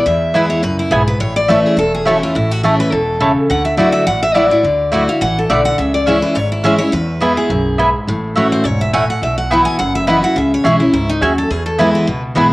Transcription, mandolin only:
0.34 B3 E4 B4 G#5
0.91 B3 E4 B4 G#5
1.48 A3 E4 C#5 A5
2.06 A3 E4 C#5 A5
2.64 A3 E4 C#5 A5
3.20 A3 E4 C#5 A5
3.78 A3 E4 D5 F#5
4.34 A3 E4 D5 F#5
4.92 A3 E4 D5 F#5
5.50 A3 E4 D5 F#5
6.06 C#4 G#4 E5 G#5
6.64 C#4 G#4 E5 G#5
7.21 B3 E4 B4 G#5
7.78 B3 E4 B4 G#5
8.36 A3 E4 C#5 F#5
8.93 A3 E4 C#5 F#5
9.50 B3 E4 B4 F#5
10.07 B3 E4 B4 F#5
10.64 C#4 G#4 E5 G#5
11.21 C#4 G#4 E5 G#5
11.79 B3 E4 B4 G#5
12.36 B3 E4 B4 G#5

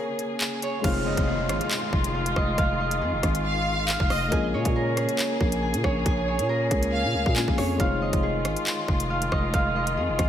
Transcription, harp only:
Already playing: G#4 A#4 C#5 G#5
0.40 G#5
0.63 C#5
0.84 F5
1.06 D#5
1.27 G#4
1.50 F4
2.14 F5
2.36 D#5
2.58 F5
2.80 D#5
3.01 G#4
3.23 F4
3.89 F5
4.10 D#5
4.32 G#5
4.54 C#5
4.76 A#4
4.97 G#4
5.63 G#5
5.84 C#5
6.06 G#5
6.28 C#5
6.49 A#4
6.71 G#4
7.36 G#5
7.59 C#5
7.80 F5
8.02 D#5
8.23 G#4
8.45 F4
9.10 F5
9.32 D#5
9.54 F5
9.76 D#5
9.97 G#4
10.19 F4

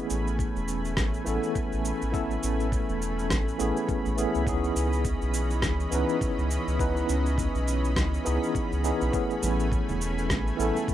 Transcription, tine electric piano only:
Already playing: E3 A3 B3 C#4 G#4
1.24 E3 A3 B3 C#4
1.29 A4
2.12 E3 A3 B3 C#4 A4
3.58 E3 A3 B3 C#4 G#4
4.16 E3 A3 B3 C#4 G#4
4.44 E3 B3 C#4 D#4
4.49 G#4
5.90 E3 B3 C#4 D#4
5.95 B4
6.79 E3 B3 C#4 D#4 B4
8.25 E3 B3 C#4 D#4 G#4
8.84 E3 B3 C#4 D#4 G#4
9.11 E3 A3 B3 C#4
9.15 G#4
10.57 E3 A3 B3 C#4
10.62 A4

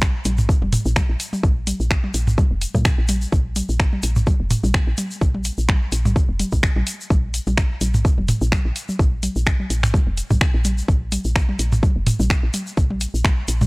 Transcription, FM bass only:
Already playing: A#1
0.25 A#1
0.62 F1
0.86 A#1
1.09 A#1
1.43 A#1
1.80 A#1
2.14 A#1
2.51 F1
2.75 A#2
2.98 A#1
3.32 A#1
3.69 A#1
4.03 A#1
4.40 F1
4.64 A#1
4.87 A#1
5.21 A#1
5.58 A#1
5.92 A#1
6.29 F1
6.52 A#1
6.76 A#1
7.10 A#1
7.47 A#1
7.81 A#1
8.18 F1
8.41 A#1
8.65 A#1
8.99 A#1
9.36 A#1
9.70 A#1
10.07 F1
10.31 A#1
10.54 A#1
10.88 A#1
11.25 A#1
11.59 A#1
11.96 F1
12.20 A#1
12.43 A#1
12.77 A#1
13.14 A#1
13.48 A#1

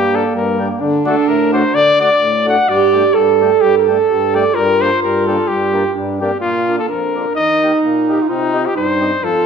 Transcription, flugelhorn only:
Already playing: G4
0.15 A4
0.36 A#4
1.06 A4
1.28 A#4
1.53 C5
1.75 D5
2.01 D5
2.49 F#5
2.69 D5
3.15 A4
3.61 G4
3.78 A#4
3.86 A4
4.35 D5
4.55 A#4
4.81 C5
5.03 A#4
5.27 A4
5.48 G4
6.19 G4
6.41 F4
6.79 A4
6.89 A#4
7.35 D#5
8.07 G4
8.22 F4
8.28 D#4
8.66 G4
8.77 C5
9.24 A4

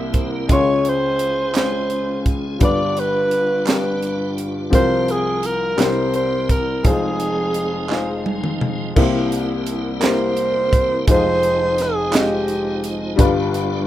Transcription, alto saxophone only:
0.53 C#5
0.89 C5
1.58 C5
2.64 D5
2.99 B4
3.69 B4
4.75 C5
5.11 G#4
5.46 A#4
5.82 C5
6.16 C5
6.51 A#4
6.87 G#4
10.04 C5
11.12 C5
11.82 G#4
12.17 G4

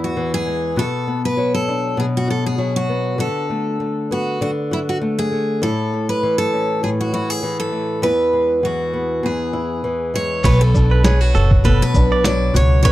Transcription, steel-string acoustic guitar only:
0.04 F#4
0.34 G#4
0.79 A4
1.25 B4
1.54 A4
2.00 G#4
2.17 F#4
2.30 A4
2.46 G#4
2.76 F#4
3.20 A4
4.12 F#4
4.42 F#4
4.73 E4
4.89 F#4
5.19 G#4
5.63 A4
6.09 B4
6.38 A4
6.84 G#4
7.01 F#4
7.14 F#4
7.30 G#4
7.60 A4
8.03 B4
8.65 F#4
9.26 G#4
10.15 C#5
10.45 B4
10.61 A4
11.05 G#4
11.21 F#4
11.65 A4
11.82 B4
12.25 D5
12.56 C#5
12.83 B4 C#5

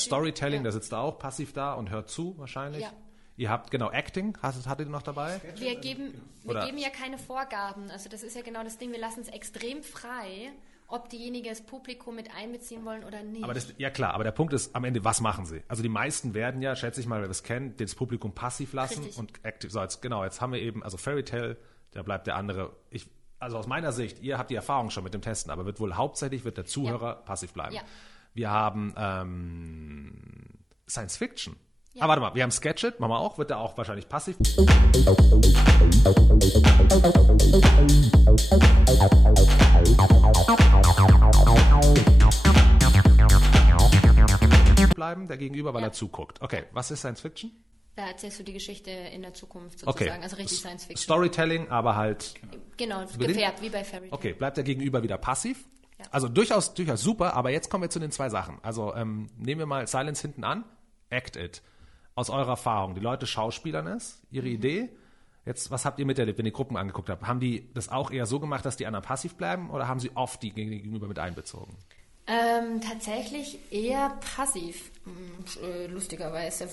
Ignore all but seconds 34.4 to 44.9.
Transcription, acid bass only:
34.58 G3
34.94 C3
35.07 G2
35.32 A2
35.43 G2
35.81 F2
35.92 C3
36.05 G2
36.17 A#2
36.30 A2
36.41 G2
36.55 A2
36.79 G2
36.91 G3
37.04 F3
37.15 G2
37.28 A2
37.40 G1
37.53 G3
37.64 G3
37.77 D3
38.02 G2
38.27 A2
38.51 G3
38.87 C3
39.00 G2
39.25 A2
39.36 G2
39.74 F2
39.85 C3
39.99 G2
40.10 A#2
40.23 A2
40.35 F2
40.48 A#3
40.73 G2
40.84 F2
40.97 G2
41.09 G2
41.22 A2
41.33 G1
41.46 A#2
41.58 G3
41.71 D3
41.96 G2
42.20 A2
42.45 G3
42.81 C3
42.94 G2
43.19 A2
43.30 G2
43.68 F2
43.79 C3
43.92 G2
44.04 A#2
44.17 A2
44.28 G2
44.42 A2
44.66 G2
44.77 G3

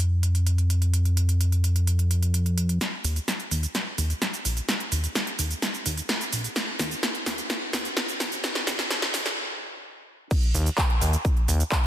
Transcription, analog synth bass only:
Already playing: F2
3.04 D#2
3.51 D#2
3.98 D#2
4.45 A#1
4.92 D#2
5.39 D#2
5.86 D#2
6.33 A#1
6.79 D#2
7.26 D#2
7.73 D#2
8.20 A#1
8.67 D#2
9.14 D#2
10.55 D#2
11.01 D#2
11.48 D#2

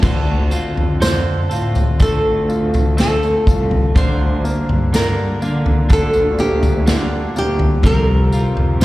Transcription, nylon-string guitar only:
1.02 C5
2.02 A4
3.00 A4
3.97 C5
4.96 A#4
5.93 A4
6.40 G4
7.38 G4
7.86 A#4

